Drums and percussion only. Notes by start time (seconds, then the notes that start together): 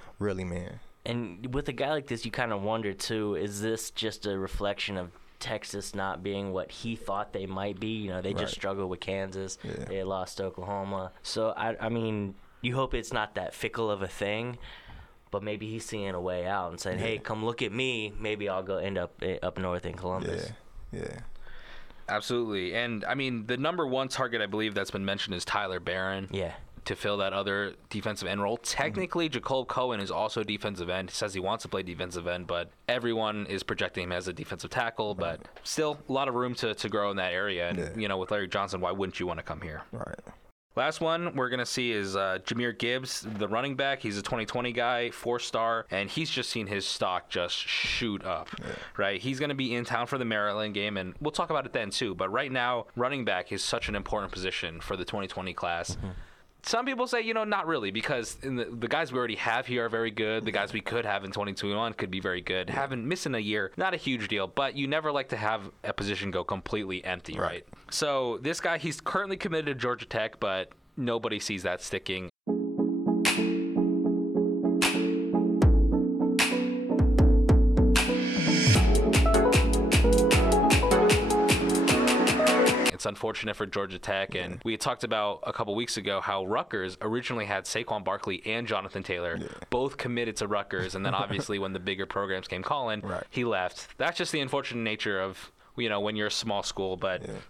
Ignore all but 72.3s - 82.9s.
73.26 finger snap, clap
74.83 finger snap, clap
75.62 kick
76.40 finger snap, clap
76.99 kick
77.19 kick
77.49 kick
77.77 kick
77.97 finger snap, clap
78.36 high tom
78.47 high tom
78.67 mid tom
78.75 kick, clap, closed hi-hat
78.95 closed hi-hat
79.15 kick, clap, closed hi-hat
79.34 closed hi-hat
79.54 kick, clap, closed hi-hat
79.73 closed hi-hat
79.93 kick, clap, closed hi-hat
80.13 closed hi-hat
80.18 closed hi-hat
80.32 kick, clap, closed hi-hat
80.52 closed hi-hat
80.71 kick, clap, closed hi-hat
80.91 closed hi-hat
81.11 kick, clap, closed hi-hat
81.30 closed hi-hat
81.50 kick, clap, closed hi-hat
81.69 closed hi-hat
81.75 closed hi-hat
81.89 kick, clap, closed hi-hat
82.09 clap, closed hi-hat
82.28 kick, clap, closed hi-hat
82.48 clap, closed hi-hat
82.67 kick, clap, closed hi-hat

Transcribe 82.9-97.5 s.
It's unfortunate for Georgia Tech, and we had talked about a couple weeks ago how Rutgers originally had Saquon Barkley and Jonathan Taylor, both committed to Rutgers, and then obviously when the bigger programs came calling, Right. he left. That's just the unfortunate nature of you know when you're a small school. But Yeah.